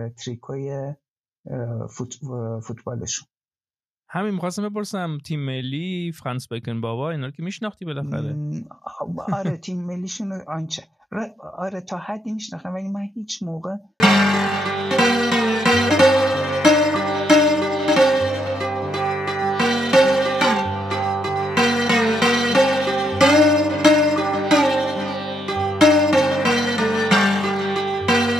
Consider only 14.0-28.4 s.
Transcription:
Already playing: G2 D3 G3
14.03 G3
14.33 G4
14.47 G3
14.65 G4
14.91 C4
14.98 A#3
15.08 G3
15.32 A3
15.65 A#3
15.72 G2
15.91 D4
15.99 C4
16.33 D3
16.65 D4
16.94 G3 G4
17.30 D4
17.57 G3
17.62 G4
17.88 D4
17.96 C4
18.20 G2
18.60 G4
18.82 D3
18.94 G4
19.27 G4
19.42 G3
19.59 A#3
19.93 C4
20.04 G3
20.25 G4
20.41 G3
20.64 G2
20.91 G4
21.24 D3 G4
21.57 A#3
21.88 G3 A3
22.22 A#3
22.50 G3
22.55 C4
22.87 G4
23.12 G2
23.21 D4
23.73 D3
23.85 D4
24.18 G4
24.33 G3
24.51 C4
24.95 G3
25.48 G4
25.55 G2
25.81 D4
26.13 C4
26.17 D3
26.45 A#3
26.78 G3 A3
27.11 G3
27.40 G3 G4
27.76 G4
28.00 G2
28.08 A#3

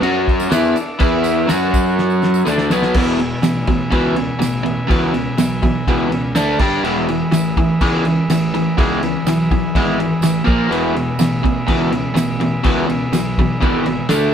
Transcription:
0.01 F#2 F#3 C#4 F#4 C#5, crash
0.28 kick, crash
0.40 snare, tambourine
0.47 E2 E3 B3 D4 A4 D5
0.51 E4, snare, tambourine, crash
0.65 tambourine
0.76 tambourine, crash
0.98 E2 E3 B3 E4 B4 E5, kick, tambourine, crash
1.24 tambourine, crash
1.46 F#3 C#4 F#4 C#5 F#5, snare, tambourine, crash
1.50 F#2 F#4
1.74 kick, tambourine, crash
1.86 tambourine
1.98 snare, tambourine
2.10 tambourine
2.22 E5, snare, tambourine
2.34 tambourine
2.45 D2 D3 A3 D4 A4 D5 F#5 A5, snare, tambourine
2.58 snare
2.70 B1 B2 F#3 B3 G#5, snare, tambourine
2.83 snare, tambourine
2.94 E1 E2 B2 B4 E5 G#5, kick, crash
2.98 E3
3.20 E2 B2, crash
3.43 A1 E2 B2, snare, tambourine, crash
3.67 E2 B2, kick, crash
3.91 C#2 E2 B2 E3, kick, crash
4.16 E2 B2, crash
4.39 A1 E2 B2, snare, tambourine, crash
4.63 E2 B2, crash
4.87 C#2 E2 B2 E3, kick, crash
5.13 E2 B2, crash
5.38 B1 E2 B2, snare, tambourine, crash
5.62 E2 B2, kick, crash
5.87 C#2 E2 B2 E3, kick, crash
6.10 E2 B2 E5, crash
6.23 G#5
6.35 D2 D3 A3 D4 A5, snare, tambourine, crash
6.59 G1 G3 D4 G4, kick, crash
6.83 E1 E2 E3 G#3 G#4 B4 E5, crash
7.09 E2 E3, crash
7.32 A1 E2 E3, snare, tambourine, crash
7.57 E2 E3, kick, crash
7.81 C#2 E2 E3 G#3, kick, crash
8.05 E2 E3, crash
8.28 A1 E2 E3, snare, tambourine, crash
8.54 E2 E3, crash
8.77 C#2 E2 E3 G#3, kick, crash
9.03 E2 E3, crash
9.25 B1 E2 E3, snare, tambourine, crash
9.51 E2 E3, kick, crash
9.75 G#1 E2 E3 G#3, kick, crash
10.00 E2 E3, crash
10.21 A1 E2 E3, snare, tambourine, crash
10.44 A#1 A#2 F3 A#3, kick, crash
10.69 E1 E2 B2 E3 G#4, crash
10.75 B4 E5
10.95 E2 B2, crash
11.18 A1 E2 B2, snare, tambourine, crash
11.43 E2 B2, kick, crash
11.67 C#2 E2 B2 E3, kick, crash
11.91 E2 B2, crash
12.15 A1 E2 B2, snare, tambourine, crash
12.40 E2 B2, crash
12.63 C#2 E2 B2 E3, kick, crash
12.87 E2 B2, crash
13.12 B1 E2 B2, snare, tambourine, crash
13.38 E2 B2, kick, crash
13.61 G#1 E2 B2 E3, kick, crash
13.86 E2 B2, crash
14.09 D2 D3 A3 D4, snare, tambourine, crash

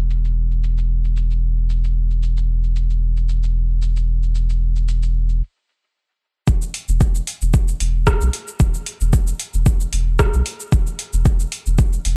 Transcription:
Already playing: E1
0.10 shaker
0.25 shaker
0.51 shaker
0.63 shaker
0.78 shaker
1.04 shaker
1.17 shaker
1.31 shaker
1.70 shaker
1.84 shaker
2.11 shaker
2.23 shaker
2.37 shaker
2.64 shaker
2.76 shaker
2.90 shaker
3.17 shaker
3.29 shaker
3.43 shaker
3.82 shaker
3.96 shaker
4.23 shaker
4.35 shaker
4.49 shaker
4.76 shaker
4.88 shaker
5.03 shaker
5.29 shaker
6.48 E1, kick, shaker
6.62 shaker
6.74 open hi-hat
6.88 E1, shaker
7.01 kick, shaker
7.15 shaker
7.27 open hi-hat
7.42 E1, shaker
7.54 kick, shaker
7.68 shaker
7.80 E1, open hi-hat
8.07 kick, cross-stick, shaker
8.21 B1, shaker
8.33 open hi-hat
8.48 shaker
8.60 E1, kick, shaker
8.74 shaker
8.86 open hi-hat
9.01 E1, shaker
9.13 kick, shaker
9.27 shaker
9.39 open hi-hat
9.54 E1, shaker
9.66 kick, shaker
9.80 shaker
9.93 E1, open hi-hat
10.19 kick, cross-stick, shaker
10.34 B1, shaker
10.46 open hi-hat
10.60 shaker
10.72 E1, kick, shaker
10.87 shaker
10.99 open hi-hat
11.13 E1, shaker
11.25 kick, shaker
11.40 shaker
11.52 open hi-hat
11.66 E1, shaker
11.78 kick, shaker
11.93 shaker
12.05 E1, open hi-hat

